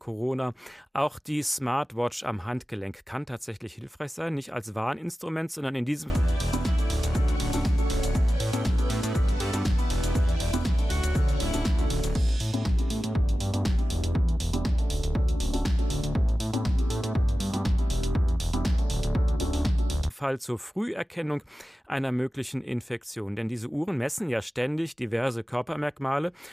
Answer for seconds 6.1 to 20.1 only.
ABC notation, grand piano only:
X:1
M:4/4
L:1/16
Q:"Swing 16ths" 1/4=120
K:Amix
V:1 name="Grand piano"
[B,DEGB] z2 [B,DEGB]2 [A,CDFA]3 [A,CDFA]3 [A,CDFA]2 [A,CDFA]3 | [B,CEGA] z2 [B,CEGA]2 [B,CEGA]3 [B,DFGA]3 [B,DFGA]2 [B,DEGB]3 | [B,DEGB] z2 [B,DEGB]2 [A,CDFA]3 [A,CDFA]3 [A,CDFA]2 [A,CDFA]3 | [A,B,CEG] z2 [A,B,CEG]2 [A,B,CEG]3 [A,B,DFG]3 [A,B,DFG]2 [G,B,DEG]3 |
[G,B,DEG] z2 [G,B,DEG]2 [A,CDFA]3 [A,CDFA]3 [A,CDFA]2 [A,CDFA]3 | [A,B,CEG] z2 [A,B,CEG]2 [A,B,CEG]3 [A,B,DFG]3 [A,B,DFG]2 [G,B,DEG]3 | [G,B,DEG] z2 [G,B,DEG]2 [A,CDFA]3 [A,CDFA]2 [A,CDFA]2 z [A,CDFA] z2 |]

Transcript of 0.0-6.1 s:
Corona. Auch die Smartwatch am Handgelenk kann tatsächlich hilfreich sein, nicht als Warninstrument, sondern in diesem